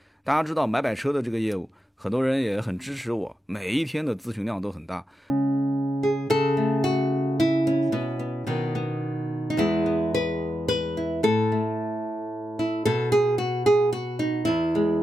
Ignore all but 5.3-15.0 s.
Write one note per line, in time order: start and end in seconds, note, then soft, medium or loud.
5.30 6.26 C#3 medium
5.30 6.27 G#3 soft
5.30 6.30 C#4 medium
6.03 6.26 G#4 soft
6.30 7.89 C#3 medium
6.30 6.83 A4 loud
6.57 7.89 A3 soft
6.84 7.38 F#4 medium
7.40 7.93 E4 medium
7.67 9.50 C#4 medium
7.92 8.43 B2 medium
7.92 8.19 B3 soft
8.19 8.47 B3 soft
8.47 9.55 B2 medium
8.47 9.55 D#3 soft
8.47 8.75 B3 soft
8.75 9.55 B3 soft
9.50 9.58 D#4 medium
9.57 11.22 E2 medium
9.57 11.20 G#3 soft
9.57 9.85 B3 soft
9.57 10.13 E4 medium
9.86 11.20 B3 soft
10.15 10.67 B4 medium
10.68 11.23 B4 medium
10.97 11.20 E4 soft
11.23 12.85 A2 medium
11.23 12.59 A4 medium
11.52 12.82 A3 soft
12.59 12.85 E4 soft
12.85 14.44 B2 medium
12.85 13.12 A4 loud
13.12 13.38 G#4 medium
13.38 13.65 F#4 medium
13.66 13.92 G#4 medium
13.93 14.45 F#4 medium
14.19 14.46 D#4 medium
14.45 15.02 E2 medium
14.45 15.02 E4 medium
14.75 15.02 G#3 soft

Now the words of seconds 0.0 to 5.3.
大家知道买买车的这个业务，很多人也很支持我，每一天的咨询量都很大。